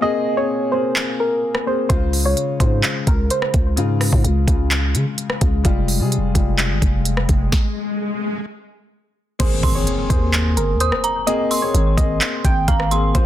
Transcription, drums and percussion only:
0.96 clap loud
1.55 cross-stick medium
1.90 kick loud
1.90 closed hi-hat medium
2.13 open hi-hat medium
2.37 closed hi-hat medium
2.60 kick loud
2.60 closed hi-hat medium
2.83 clap loud
2.83 closed hi-hat medium
3.07 kick loud
3.07 closed hi-hat medium
3.30 closed hi-hat loud
3.42 cross-stick medium
3.54 kick medium
3.54 closed hi-hat medium
3.77 closed hi-hat medium
4.01 cross-stick medium
4.01 open hi-hat medium
4.13 kick medium
4.25 closed hi-hat medium
4.48 kick loud
4.48 closed hi-hat loud
4.71 clap loud
4.71 closed hi-hat medium
4.95 closed hi-hat medium
5.18 closed hi-hat loud
5.30 cross-stick medium
5.41 kick medium
5.41 closed hi-hat medium
5.65 kick loud
5.65 closed hi-hat medium
5.88 open hi-hat medium
6.12 closed hi-hat medium
6.35 kick loud
6.35 closed hi-hat loud
6.59 clap loud
6.59 closed hi-hat medium
6.82 kick loud
6.82 closed hi-hat medium
7.05 closed hi-hat loud
7.17 cross-stick medium
7.29 kick medium
7.29 closed hi-hat medium
7.52 kick loud
7.52 snare loud
9.40 kick loud
9.40 closed hi-hat medium
9.40 crash loud
9.63 kick loud
9.63 open hi-hat medium
9.87 closed hi-hat medium
10.10 kick loud
10.10 closed hi-hat medium
10.33 clap loud
10.33 closed hi-hat medium
10.57 closed hi-hat medium
10.80 closed hi-hat medium
10.92 cross-stick medium
11.04 closed hi-hat medium
11.27 closed hi-hat medium
11.51 open hi-hat medium
11.75 closed hi-hat medium
11.98 kick loud
11.98 closed hi-hat loud
12.21 clap loud
12.21 closed hi-hat medium
12.45 kick loud
12.45 closed hi-hat medium
12.68 kick loud
12.68 closed hi-hat loud
12.80 cross-stick medium
12.91 closed hi-hat medium
13.15 kick loud
13.15 closed hi-hat medium

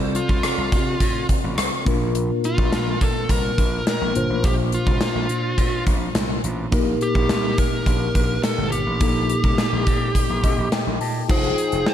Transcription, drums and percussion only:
0.15 closed hi-hat medium
0.29 kick medium
0.43 cross-stick loud
0.43 closed hi-hat medium
0.72 kick medium
0.72 closed hi-hat medium
1.00 kick medium
1.00 closed hi-hat medium
1.29 kick medium
1.29 closed hi-hat medium
1.58 cross-stick loud
1.58 closed hi-hat loud
1.86 kick loud
1.86 closed hi-hat medium
2.15 closed hi-hat medium
2.44 closed hi-hat medium
2.58 kick medium
2.72 snare loud
2.72 closed hi-hat medium
3.01 kick medium
3.01 closed hi-hat medium
3.29 kick medium
3.29 closed hi-hat medium
3.58 kick medium
3.58 closed hi-hat medium
3.87 snare loud
3.87 closed hi-hat loud
4.15 closed hi-hat medium
4.44 kick loud
4.44 closed hi-hat medium
4.72 closed hi-hat medium
4.87 kick medium
5.01 snare loud
5.01 closed hi-hat medium
5.29 closed hi-hat medium
5.58 kick medium
5.58 closed hi-hat medium
5.87 kick medium
5.87 closed hi-hat medium
6.15 snare loud
6.15 closed hi-hat loud
6.44 closed hi-hat medium
6.72 kick loud
6.72 closed hi-hat medium
7.01 closed hi-hat medium
7.15 kick medium
7.29 snare loud
7.29 closed hi-hat medium
7.58 kick medium
7.58 closed hi-hat medium
7.86 kick medium
7.86 closed hi-hat medium
8.15 kick medium
8.15 closed hi-hat medium
8.43 snare loud
8.43 closed hi-hat loud
8.72 closed hi-hat medium
9.00 kick loud
9.00 closed hi-hat medium
9.29 closed hi-hat medium
9.44 kick medium
9.58 snare loud
9.58 closed hi-hat medium
9.87 kick medium
9.87 closed hi-hat medium
10.15 kick medium
10.15 closed hi-hat medium
10.44 kick medium
10.44 closed hi-hat medium
10.72 snare loud
10.72 closed hi-hat loud
11.01 open hi-hat medium
11.29 kick loud
11.29 crash medium
11.44 closed hi-hat medium
11.58 closed hi-hat medium
11.72 closed hi-hat medium
11.87 snare loud

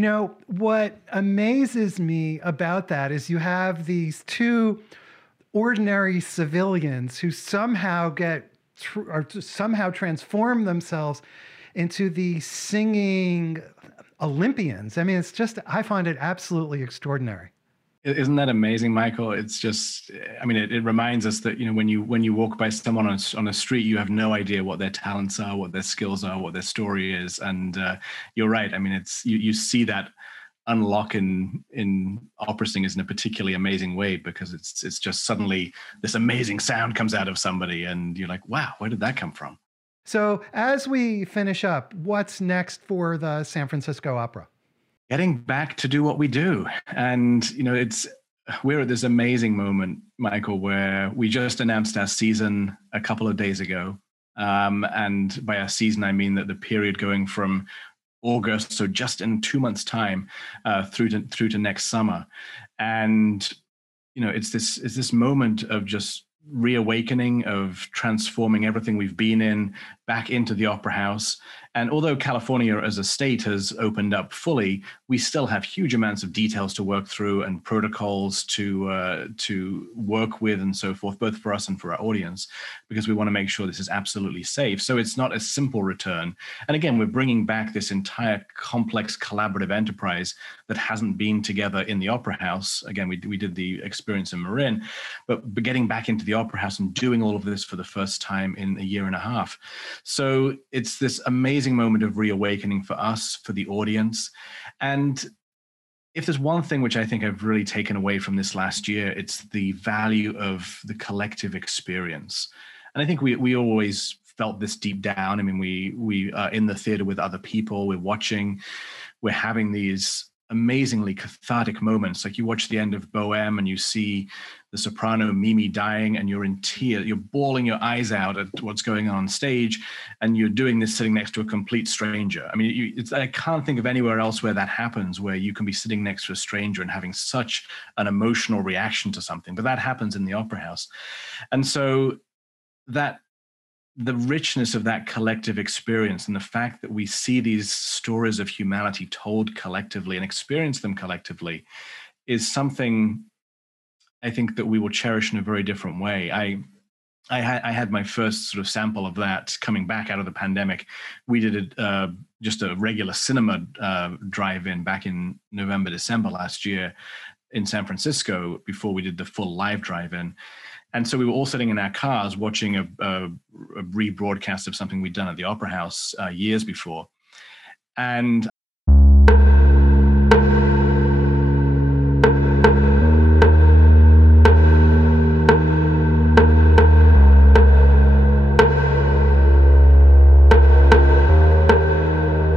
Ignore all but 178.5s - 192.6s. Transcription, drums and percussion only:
179.28 cross-stick medium
180.31 cross-stick medium
182.24 cross-stick medium
182.64 cross-stick medium
183.42 cross-stick medium
184.45 cross-stick medium
185.49 cross-stick medium
186.37 cross-stick medium
186.78 cross-stick medium
187.56 cross-stick medium
188.59 cross-stick medium
190.51 cross-stick medium
190.92 cross-stick medium
191.69 cross-stick medium

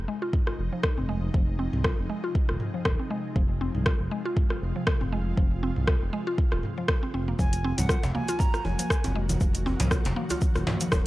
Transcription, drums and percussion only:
0.33 kick loud
0.33 mid tom medium
0.47 cross-stick medium
0.83 kick loud
0.83 cross-stick loud
0.97 mid tom medium
1.34 kick loud
1.73 mid tom medium
1.84 kick loud
1.84 cross-stick loud
2.35 kick loud
2.49 cross-stick medium
2.60 mid tom medium
2.85 kick loud
2.85 cross-stick loud
3.36 kick loud
3.75 mid tom medium
3.86 kick loud
3.86 cross-stick loud
4.36 kick loud
4.36 mid tom medium
4.50 cross-stick medium
4.87 kick loud
4.87 cross-stick loud
5.01 mid tom medium
5.37 kick loud
5.76 mid tom medium
5.87 kick loud
5.87 cross-stick loud
6.38 kick loud
6.52 cross-stick medium
6.63 mid tom medium
6.88 kick loud
6.88 cross-stick loud
7.39 kick loud
7.39 muted conga soft
7.39 djembe tone medium
7.39 shaker medium
7.53 closed hi-hat soft
7.53 shaker soft
7.78 closed hi-hat medium
7.78 mid tom medium
7.78 muted conga soft
7.78 djembe tone medium
7.78 high conga medium
7.78 shaker medium
7.89 kick loud
7.89 cross-stick loud
7.89 shaker medium
8.03 djembe slap medium
8.03 djembe tone medium
8.03 low conga medium
8.03 shaker soft
8.15 high conga medium
8.15 low conga medium
8.28 closed hi-hat medium
8.28 muted conga medium
8.28 shaker medium
8.39 kick loud
8.39 mid tom medium
8.39 djembe tone medium
8.39 shaker medium
8.54 cross-stick medium
8.54 shaker soft
8.65 muted conga soft
8.65 djembe tone medium
8.65 high conga medium
8.79 closed hi-hat soft
8.79 shaker medium
8.90 kick loud
8.90 cross-stick loud
8.90 shaker medium
9.04 closed hi-hat soft
9.04 mid tom medium
9.04 muted conga soft
9.04 djembe tone medium
9.04 shaker soft
9.29 closed hi-hat medium
9.29 djembe tone medium
9.29 high conga medium
9.29 low conga medium
9.29 shaker medium
9.41 kick loud
9.41 muted conga soft
9.41 shaker medium
9.54 closed hi-hat soft
9.54 shaker soft
9.66 djembe tone medium
9.80 closed hi-hat soft
9.80 mid tom medium
9.80 djembe slap medium
9.80 muted conga soft
9.80 high conga medium
9.80 shaker medium
9.91 kick loud
9.91 cross-stick medium
9.91 djembe tone medium
9.91 shaker medium
10.05 closed hi-hat soft
10.05 djembe slap loud
10.05 low conga medium
10.05 shaker soft
10.16 high conga medium
10.30 closed hi-hat medium
10.30 muted conga medium
10.30 djembe tone medium
10.30 shaker medium
10.41 kick loud
10.41 high conga medium
10.41 shaker medium
10.55 cross-stick medium
10.55 djembe tone medium
10.55 shaker soft
10.67 mid tom medium
10.67 djembe slap loud
10.67 muted conga soft
10.67 high conga medium
10.67 low conga medium
10.80 closed hi-hat soft
10.80 shaker medium
10.92 kick loud
10.92 cross-stick loud
10.92 djembe tone medium
10.92 high conga medium
10.92 shaker medium

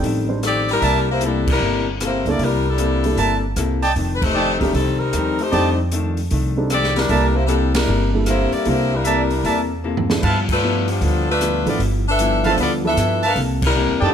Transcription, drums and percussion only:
0.04 open hi-hat soft
0.43 cross-stick medium
0.43 closed hi-hat soft
0.69 open hi-hat soft
0.82 open hi-hat soft
1.21 closed hi-hat medium
1.47 kick medium
1.47 crash medium
2.00 cross-stick medium
2.00 closed hi-hat medium
2.26 open hi-hat soft
2.39 open hi-hat soft
2.78 closed hi-hat soft
3.04 open hi-hat soft
3.17 open hi-hat soft
3.56 cross-stick medium
3.56 closed hi-hat medium
3.83 open hi-hat soft
3.96 open hi-hat soft
4.22 kick medium
4.22 crash medium
4.61 kick medium
4.61 open hi-hat soft
4.75 open hi-hat soft
5.13 cross-stick medium
5.13 closed hi-hat medium
5.39 open hi-hat soft
5.53 open hi-hat soft
5.92 closed hi-hat medium
6.17 open hi-hat soft
6.31 open hi-hat medium
6.70 cross-stick medium
6.70 closed hi-hat medium
6.84 snare soft
6.96 snare soft
6.96 open hi-hat soft
7.09 open hi-hat soft
7.48 closed hi-hat medium
7.75 snare medium
7.75 ride medium
8.26 cross-stick medium
8.26 closed hi-hat soft
8.52 open hi-hat soft
8.65 open hi-hat soft
9.05 closed hi-hat medium
9.30 open hi-hat soft
9.45 open hi-hat soft
9.97 floor tom medium
10.10 snare medium
10.23 kick medium
10.23 crash medium
10.49 kick medium
10.49 crash medium
10.88 open hi-hat soft
11.01 open hi-hat soft
11.41 cross-stick medium
11.41 closed hi-hat medium
11.67 open hi-hat soft
11.80 open hi-hat soft
12.19 closed hi-hat medium
12.44 open hi-hat soft
12.58 open hi-hat soft
12.97 cross-stick medium
12.97 closed hi-hat medium
13.23 open hi-hat soft
13.36 open hi-hat soft
13.62 kick medium
13.62 crash medium

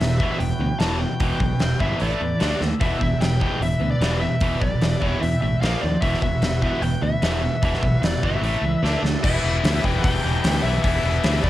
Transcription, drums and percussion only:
0.01 snare loud
0.01 open hi-hat medium
0.20 kick medium
0.40 open hi-hat soft
0.80 snare loud
0.80 open hi-hat soft
1.20 kick loud
1.20 open hi-hat soft
1.40 kick medium
1.60 snare loud
1.60 open hi-hat soft
1.80 kick medium
2.00 open hi-hat soft
2.40 snare loud
2.40 open hi-hat soft
2.61 snare medium
2.81 kick loud
2.81 open hi-hat soft
3.01 kick medium
3.21 snare loud
3.21 open hi-hat soft
3.41 kick medium
3.62 open hi-hat soft
4.02 snare loud
4.02 open hi-hat soft
4.41 kick loud
4.41 open hi-hat medium
4.62 kick medium
4.81 snare loud
4.81 open hi-hat soft
5.02 kick medium
5.23 open hi-hat soft
5.63 snare loud
5.63 open hi-hat soft
6.02 kick loud
6.02 open hi-hat soft
6.13 snare soft
6.22 kick medium
6.42 snare loud
6.42 open hi-hat soft
6.62 kick medium
6.82 open hi-hat soft
7.22 snare loud
7.22 open hi-hat medium
7.63 kick loud
7.63 open hi-hat medium
7.74 snare soft
7.83 kick medium
8.03 snare loud
8.03 open hi-hat medium
8.23 kick medium
8.44 open hi-hat soft
8.85 snare medium
9.05 snare medium
9.24 kick loud
9.24 crash loud
9.64 snare loud
9.64 open hi-hat medium
9.84 kick medium
10.04 kick loud
10.04 open hi-hat medium
10.44 snare loud
10.44 open hi-hat medium
10.84 kick loud
10.84 open hi-hat medium
11.24 snare loud
11.24 open hi-hat medium
11.44 kick medium

